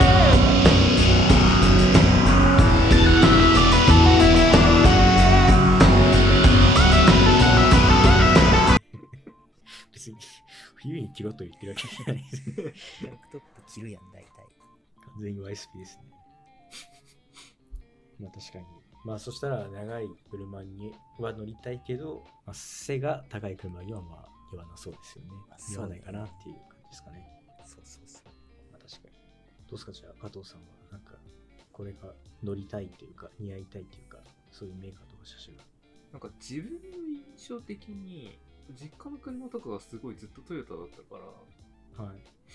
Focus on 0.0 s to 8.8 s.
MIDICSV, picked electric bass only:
0, 0, Header, 1, 2, 480
1, 0, Start_track
1, 0, Tempo, 642398
1, 8, Time_signature, 4, 2, 24, 8
1, 6554, End_track
2, 0, Start_track
2, 0, Title_t, "Picked electric bass"
2, 0, Program_c, 0, 34
2, 10, Note_on_c, 0, 23, 83
2, 326, Note_off_c, 0, 23, 0
2, 481, Note_on_c, 0, 23, 83
2, 642, Note_off_c, 0, 23, 0
2, 733, Note_on_c, 0, 23, 83
2, 890, Note_off_c, 0, 23, 0
2, 968, Note_on_c, 0, 23, 83
2, 1127, Note_off_c, 0, 23, 0
2, 1204, Note_on_c, 0, 30, 86
2, 1364, Note_off_c, 0, 30, 0
2, 1450, Note_on_c, 0, 23, 84
2, 1609, Note_off_c, 0, 23, 0
2, 1682, Note_on_c, 0, 30, 87
2, 1844, Note_off_c, 0, 30, 0
2, 1928, Note_on_c, 0, 28, 89
2, 2088, Note_off_c, 0, 28, 0
2, 2171, Note_on_c, 0, 28, 83
2, 2330, Note_off_c, 0, 28, 0
2, 2421, Note_on_c, 0, 28, 80
2, 2577, Note_off_c, 0, 28, 0
2, 2654, Note_on_c, 0, 28, 85
2, 2812, Note_off_c, 0, 28, 0
2, 2898, Note_on_c, 0, 40, 85
2, 3055, Note_off_c, 0, 40, 0
2, 3147, Note_on_c, 0, 28, 82
2, 3301, Note_off_c, 0, 28, 0
2, 3383, Note_on_c, 0, 28, 80
2, 3538, Note_off_c, 0, 28, 0
2, 3620, Note_on_c, 0, 30, 80
2, 3776, Note_off_c, 0, 30, 0
2, 3857, Note_on_c, 0, 30, 89
2, 4172, Note_off_c, 0, 30, 0
2, 4338, Note_on_c, 0, 30, 86
2, 4495, Note_off_c, 0, 30, 0
2, 4578, Note_on_c, 0, 30, 92
2, 4735, Note_off_c, 0, 30, 0
2, 4815, Note_on_c, 0, 30, 80
2, 4973, Note_off_c, 0, 30, 0
2, 5055, Note_on_c, 0, 25, 82
2, 5212, Note_off_c, 0, 25, 0
2, 5301, Note_on_c, 0, 30, 82
2, 5456, Note_off_c, 0, 30, 0
2, 5528, Note_on_c, 0, 34, 83
2, 5687, Note_off_c, 0, 34, 0
2, 5767, Note_on_c, 0, 23, 88
2, 5926, Note_off_c, 0, 23, 0
2, 6006, Note_on_c, 0, 23, 78
2, 6165, Note_off_c, 0, 23, 0
2, 6249, Note_on_c, 0, 23, 81
2, 6407, Note_off_c, 0, 23, 0
2, 6483, Note_on_c, 0, 23, 87
2, 6554, Note_off_c, 0, 23, 0
2, 6554, End_track
0, 0, End_of_file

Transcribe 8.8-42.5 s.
別に冬に着ろと言ってるわけじゃないです。タンクトップ着るやん、大体。完全に YSP ですね。まあ確かに。まあそしたら長い車には乗りたいけど、まあ、背が高い車にはまあ言わなそうですよねまあ。言わないかなっていう感じですかね。そうそうそう。まあ確かに。どうですか？じゃあ加藤さんはなんかこれが乗りたいというか似合いたいというかそういうメーカーとか車種が。なんか自分の印象的に、実家の車とかがすごいずっとトヨタだったから、はい。